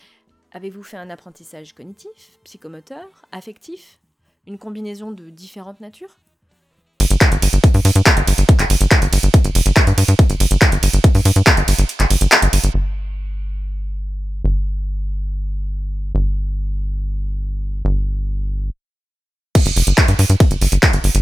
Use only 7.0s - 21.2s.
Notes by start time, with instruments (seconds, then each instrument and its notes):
7.10 analog synth bass G1, closed hi-hat
7.21 kick, clap, closed hi-hat
7.32 analog synth bass G1, closed hi-hat
7.42 analog synth bass G1, open hi-hat, ride
7.53 analog synth bass G1, closed hi-hat
7.64 kick, closed hi-hat
7.74 analog synth bass G2, open hi-hat
7.85 analog synth bass G2, open hi-hat, ride
7.96 analog synth bass G2, closed hi-hat
8.06 kick, clap, closed hi-hat
8.17 analog synth bass G1, closed hi-hat
8.27 analog synth bass G1, open hi-hat, ride
8.38 analog synth bass G1, closed hi-hat
8.49 kick, closed hi-hat
8.59 analog synth bass G1, clap, closed hi-hat
8.70 analog synth bass G1, open hi-hat, ride
8.81 analog synth bass G1, closed hi-hat
8.91 kick, clap, closed hi-hat
9.02 analog synth bass G1, closed hi-hat
9.13 analog synth bass G1, open hi-hat, ride
9.23 analog synth bass G1, closed hi-hat
9.34 kick, closed hi-hat
9.44 analog synth bass G1, closed hi-hat
9.55 analog synth bass F1, open hi-hat, ride
9.66 analog synth bass G1, closed hi-hat
9.76 kick, clap, closed hi-hat
9.87 analog synth bass G2, closed hi-hat
9.98 analog synth bass G2, open hi-hat, ride
10.08 analog synth bass G2, closed hi-hat
10.19 kick, closed hi-hat
10.30 analog synth bass G1, closed hi-hat
10.40 analog synth bass G1, open hi-hat, ride
10.51 analog synth bass G1, closed hi-hat
10.62 kick, clap, closed hi-hat
10.72 analog synth bass G1, closed hi-hat
10.83 analog synth bass G1, open hi-hat, ride
10.93 analog synth bass G1, closed hi-hat
11.04 kick, closed hi-hat
11.15 analog synth bass G2, open hi-hat
11.25 analog synth bass G2, open hi-hat, ride
11.36 analog synth bass G2, closed hi-hat
11.47 kick, clap, closed hi-hat
11.57 analog synth bass G1, closed hi-hat
11.68 analog synth bass G1, open hi-hat, ride
11.79 analog synth bass G1, closed hi-hat
11.89 closed hi-hat
12.00 analog synth bass G1, clap, closed hi-hat
12.10 analog synth bass G1, open hi-hat, ride
12.21 analog synth bass G1, closed hi-hat
12.32 clap, closed hi-hat
12.42 analog synth bass G1, closed hi-hat
12.53 analog synth bass G1, open hi-hat, ride
12.64 analog synth bass G1, closed hi-hat
12.74 analog synth bass G1
14.44 analog synth bass G1
16.15 analog synth bass G1
17.85 analog synth bass G1
19.55 kick, closed hi-hat, ride, crash
19.66 analog synth bass G1, closed hi-hat
19.76 analog synth bass F1, open hi-hat
19.87 analog synth bass G1, closed hi-hat
19.98 kick, clap, closed hi-hat, ride
20.08 analog synth bass G2, closed hi-hat
20.19 analog synth bass G2, open hi-hat
20.30 analog synth bass G2, closed hi-hat
20.40 kick, closed hi-hat, ride
20.51 analog synth bass G1, closed hi-hat
20.61 analog synth bass G1, open hi-hat
20.72 analog synth bass G1, closed hi-hat
20.83 kick, clap, closed hi-hat, ride
20.93 analog synth bass G1, closed hi-hat
21.04 analog synth bass G1, open hi-hat
21.15 analog synth bass G1, closed hi-hat